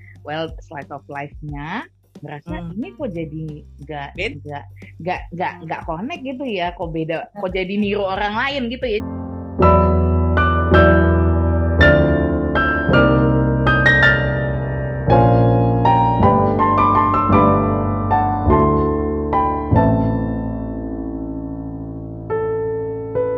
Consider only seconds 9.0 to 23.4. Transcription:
9.00 9.57 F2 medium
9.00 9.58 G3 soft
9.00 9.58 A3 soft
9.00 9.59 C4 soft
9.00 9.59 C5 soft
9.00 9.66 F5 medium
9.00 9.60 G5 soft
9.00 9.66 A5 medium
9.00 9.63 C6 soft
9.00 9.65 C7 soft
9.59 10.69 E2 soft
9.59 10.69 F#3 soft
9.59 10.70 B3 soft
9.59 10.70 E4 soft
9.59 10.70 D5 soft
9.59 10.37 E6 medium
9.63 10.34 B5 medium
10.37 10.72 D6 medium
10.37 10.74 F#6 medium
10.71 11.78 E2 medium
10.71 11.78 F#3 soft
10.71 11.79 B3 soft
10.71 11.79 E4 soft
10.71 11.80 D5 soft
10.71 11.79 E6 medium
10.71 11.83 G6 medium
11.78 12.87 D2 soft
11.78 12.88 F3 soft
11.78 12.88 C4 soft
11.78 12.89 E4 soft
11.78 12.89 D5 soft
11.78 12.55 A6 loud
11.82 12.52 F6 medium
12.55 12.91 E6 medium
12.55 12.93 G6 loud
12.89 15.08 C2 medium
12.89 15.06 A#3 soft
12.89 15.09 C4 soft
12.89 15.10 D#4 soft
12.93 15.10 D5 soft
12.93 13.64 D6 medium
12.93 13.68 F6 medium
13.67 13.84 D#6 medium
13.67 13.85 G6 medium
13.86 14.03 G6 medium
13.86 14.04 A#6 loud
14.03 15.09 F6 medium
14.03 15.13 A6 loud
15.07 16.17 A#1 soft
15.07 16.17 A#3 soft
15.07 16.18 C#4 soft
15.07 16.18 F4 soft
15.07 15.85 G#5 medium
15.11 16.19 C5 soft
15.11 15.82 F5 medium
15.85 16.21 G5 medium
15.85 16.23 A#5 medium
16.19 17.28 G1 soft
16.19 17.30 A3 soft
16.19 17.30 D4 soft
16.19 17.31 G4 soft
16.19 16.58 G5 medium
16.19 16.60 B5 medium
16.24 17.32 B4 soft
16.59 16.77 A5 medium
16.59 16.78 C6 medium
16.78 16.96 B5 medium
16.78 16.97 D6 medium
16.95 17.14 A5 medium
16.95 17.13 C6 medium
17.14 17.33 C6 medium
17.14 17.34 E6 medium
17.29 18.47 G1 medium
17.29 18.45 A3 soft
17.29 18.48 D4 soft
17.29 18.48 G4 soft
17.29 18.12 D6 medium
17.33 18.49 B4 soft
17.33 18.09 B5 medium
18.11 18.50 F#5 soft
18.11 18.49 A5 medium
18.45 19.70 D2 soft
18.45 19.70 A3 soft
18.45 19.71 E4 soft
18.49 19.72 F#4 soft
18.49 19.72 A4 soft
18.49 19.30 A5 medium
18.49 19.34 C6 medium
19.33 19.74 G5 soft
19.33 19.76 B5 medium
19.71 23.38 A1 soft
19.71 23.38 A3 soft
19.71 23.38 C4 soft
19.71 23.38 E4 soft
19.76 23.14 B4 soft
19.76 23.11 E5 soft
19.76 23.15 A5 medium
22.30 23.15 A4 medium
23.15 23.38 B4 medium

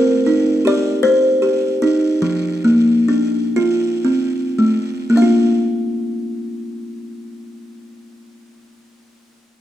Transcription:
0.00 1.42 C4 medium
0.00 0.68 A#4 medium
0.26 1.81 D#4 medium
0.65 1.41 G4 medium
0.65 1.05 D5 medium
1.03 2.22 C5 medium
1.42 2.22 G4 medium
1.82 2.23 D#4 medium
2.22 3.56 F3 medium
2.64 3.56 A#3 medium
3.08 3.56 D4 medium
3.56 5.17 F4 medium
4.05 5.16 C4 medium
4.58 5.16 A3 medium
5.10 8.13 A#3 medium
5.16 8.19 D4 medium
5.16 8.21 F5 medium
5.22 8.25 F4 medium

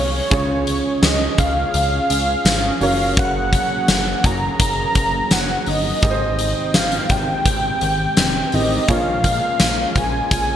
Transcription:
0.00 0.21 C2 loud
0.00 2.78 G#3 medium
0.00 0.29 A#3 medium
0.00 5.99 C#4 medium
0.00 0.27 F4 medium
0.00 5.99 G#4 medium
0.00 1.06 C#5 loud
0.30 0.83 C#2 loud
0.30 1.35 C#3 medium
0.30 2.77 F4 medium
0.30 2.77 G#4 medium
0.30 2.78 C#5 medium
0.30 kick loud
0.30 closed hi-hat medium
0.67 closed hi-hat medium
1.02 1.28 C#2 loud
1.02 1.39 D#5 medium
1.02 snare loud
1.02 closed hi-hat medium
1.02 tambourine medium
1.38 1.64 C#2 loud
1.38 2.78 F5 loud
1.38 kick medium
1.38 closed hi-hat medium
1.74 2.00 C#2 loud
1.74 closed hi-hat medium
2.10 2.36 C#2 medium
2.10 closed hi-hat medium
2.45 2.71 G#1 loud
2.45 snare loud
2.45 closed hi-hat medium
2.45 tambourine medium
2.81 3.58 F#1 loud
2.81 5.99 F#3 medium
2.81 6.00 A#3 medium
2.81 5.63 C#4 medium
2.81 5.63 F#4 medium
2.81 5.63 A#4 medium
2.81 5.64 C#5 medium
2.81 3.15 F5 loud
2.81 open hi-hat medium
3.17 4.27 F#5 loud
3.17 kick loud
3.17 closed hi-hat medium
3.53 kick medium
3.53 closed hi-hat medium
3.88 4.14 F#1 loud
3.88 snare loud
3.88 closed hi-hat medium
3.88 tambourine medium
4.24 4.50 F#1 loud
4.24 4.61 A#5 loud
4.24 kick loud
4.24 closed hi-hat medium
4.59 4.85 F#1 loud
4.59 5.34 A#5 loud
4.59 kick loud
4.59 closed hi-hat medium
4.95 5.21 F#1 loud
4.95 kick medium
4.95 closed hi-hat medium
5.31 5.57 F#1 loud
5.31 5.69 F#5 loud
5.31 snare loud
5.31 closed hi-hat medium
5.31 tambourine medium
5.66 5.93 G1 medium
5.66 6.76 D#5 loud
5.66 open hi-hat medium
6.02 6.54 G#1 loud
6.02 7.06 G#2 medium
6.02 8.85 D#3 medium
6.02 10.55 G#3 medium
6.02 8.86 C4 medium
6.02 8.84 D#4 medium
6.02 8.84 G4 medium
6.02 8.85 G#4 medium
6.02 6.10 A#4 medium
6.02 8.86 G5 medium
6.02 kick loud
6.02 closed hi-hat medium
6.11 8.88 C5 medium
6.39 closed hi-hat medium
6.74 7.00 G#1 medium
6.74 7.12 F5 loud
6.74 snare loud
6.74 closed hi-hat medium
6.74 tambourine medium
6.92 closed hi-hat medium
7.09 7.35 G#1 loud
7.09 8.55 G5 loud
7.09 kick medium
7.09 closed hi-hat medium
7.45 7.71 G#1 loud
7.45 kick loud
7.45 closed hi-hat medium
7.81 8.07 G#1 loud
7.81 closed hi-hat medium
8.17 8.43 F1 loud
8.17 8.31 D#3 medium
8.17 8.31 C4 medium
8.17 8.31 G4 medium
8.17 snare loud
8.17 closed hi-hat medium
8.17 tambourine medium
8.52 8.79 A1 loud
8.52 8.83 D#3 loud
8.52 8.83 C4 loud
8.52 8.83 G4 loud
8.52 8.90 D#5 loud
8.52 open hi-hat medium
8.88 9.40 A#1 loud
8.88 9.92 A#2 medium
8.88 10.55 A#3 medium
8.88 10.55 C#4 medium
8.88 10.55 F4 medium
8.88 10.55 G#4 medium
8.88 10.55 A#4 medium
8.88 10.55 C#5 medium
8.88 9.98 F5 loud
8.88 kick loud
8.88 closed hi-hat medium
9.24 kick medium
9.24 closed hi-hat medium
9.60 9.86 A#1 loud
9.60 snare loud
9.60 closed hi-hat medium
9.60 tambourine medium
9.95 10.21 A#1 loud
9.95 10.31 G#5 loud
9.95 kick medium
9.95 closed hi-hat medium
10.31 10.55 A#1 loud
10.31 10.55 G#5 loud
10.31 kick loud
10.31 closed hi-hat medium

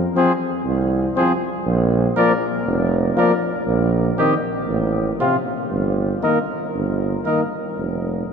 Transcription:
0.15 0.31 F3 medium
0.15 0.32 C4 medium
0.15 0.33 G#4 medium
0.15 0.32 C5 medium
0.66 1.08 C2 medium
1.16 1.33 F3 medium
1.16 1.32 C4 medium
1.16 1.33 G#4 medium
1.16 1.32 C5 medium
1.66 2.08 A#1 medium
2.16 2.33 F3 medium
2.16 2.33 A#3 medium
2.16 2.32 A#4 medium
2.16 2.33 D5 medium
2.67 3.09 F1 medium
3.16 3.32 F3 medium
3.16 3.33 A#3 medium
3.16 3.33 A#4 medium
3.16 3.34 D5 medium
3.67 4.10 A#1 medium
4.18 4.35 D#3 medium
4.18 4.34 C4 medium
4.18 4.34 G4 medium
4.18 4.35 D#5 medium
4.68 5.10 A1 medium
5.19 5.36 C3 medium
5.19 5.35 C4 medium
5.19 5.36 F4 medium
5.19 5.37 F5 medium
5.71 6.14 G1 medium
6.22 6.38 D#3 medium
6.22 6.39 A#3 medium
6.22 6.39 A#4 medium
6.22 6.39 D#5 medium
6.74 7.17 G1 medium
7.25 7.42 D#3 medium
7.25 7.43 A#3 medium
7.25 7.41 A#4 soft
7.25 7.42 D#5 medium
7.79 8.24 F1 medium

